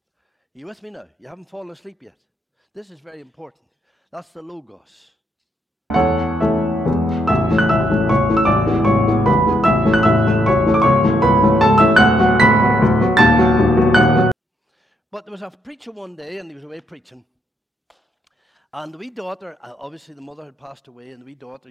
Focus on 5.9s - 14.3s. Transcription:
<<
  \new Staff \with { instrumentName = "Grand piano" } { \time 3/4 \key a \major \tempo 4 = 153 <a' cis'' fis''>4 <a' cis'' e''>4. r8 | <e'' e'''>8. fis'''16 <e'' e'''>4 <cis'' cis'''>8. e'''16 | <d'' d'''>4 <cis'' cis'''>4 <b' b''>4 | <e'' e'''>8. fis'''16 <e'' e'''>4 <cis'' cis'''>8. d'''16 |
<cis'' cis'''>4 <b' b''>4 <a' a''>8 <e'' e'''>8 | <fis'' fis'''>4 <b'' b'''>2 | <a'' a'''>2 <fis'' fis'''>8 r8 | }
  \new Staff \with { instrumentName = "Grand piano" } { \clef bass \time 3/4 \key a \major e,4 <e a cis'>4 <e, e gis b>4 | <a,,, a,,>8 <e a cis'>8 <a,,, a,,>8 <e a cis'>8 <a,,, a,,>8 <e a cis'>8 | <a,,, a,,>8 <e gis b>8 <a,,, a,,>8 <e gis b>8 <a,,, a,,>8 <e gis b>8 | <a,,, a,,>8 <e a cis'>8 <a,,, a,,>8 <e a cis'>8 <a,,, a,,>8 <e a cis'>8 |
<cis,, cis,>8 <e a cis'>8 <cis,, cis,>8 <e a cis'>8 <cis,, cis,>8 <e a cis'>8 | <d,, d,>8 <fis b fis'>8 <d,, d,>8 <fis b fis'>8 <d,, d,>8 <fis b fis'>8 | <dis,, dis,>8 <fis b fis'>8 <dis,, dis,>8 <fis b fis'>8 <dis,, dis,>8 <fis b fis'>8 | }
>>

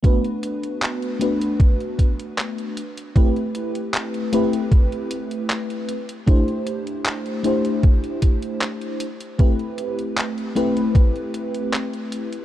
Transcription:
<<
  \new Staff \with { instrumentName = "FM electric piano" } { \time 4/4 \key a \dorian \tempo 4 = 77 <a b d' fis' b'>4. <a b d' fis' b'>2 r8 | <a c' e' g' b'>8 r4 <a c' e' g' b'>8 r2 | <a d' e' g' c''>4. <a d' e' g' c''>2 r8 | <a c' e' g' b'>8 r4 <a c' e' g' b'>8 r2 | }
  \new DrumStaff \with { instrumentName = "Drums" } \drummode { \time 4/4 <hh bd>16 hh16 hh16 hh16 <hc hh>16 hh16 hh16 hh16 <hh bd>16 hh16 <hh bd>16 hh16 <hc hh>16 hh16 hh16 hh16 | <hh bd>16 hh16 hh16 hh16 <hc hh>16 hh16 hh16 hh16 <hh bd>16 hh16 hh16 hh16 <hc hh>16 hh16 hh16 hh16 | <hh bd>16 hh16 hh16 hh16 <hc hh>16 hh16 hh16 hh16 <hh bd>16 hh16 <hh bd>16 hh16 <hc hh>16 hh16 hh16 hh16 | <hh bd>16 hh16 hh16 hh16 <hc hh>16 hh16 hh16 hh16 <hh bd>16 hh16 hh16 hh16 <hc hh>16 hh16 hh16 hh16 | }
>>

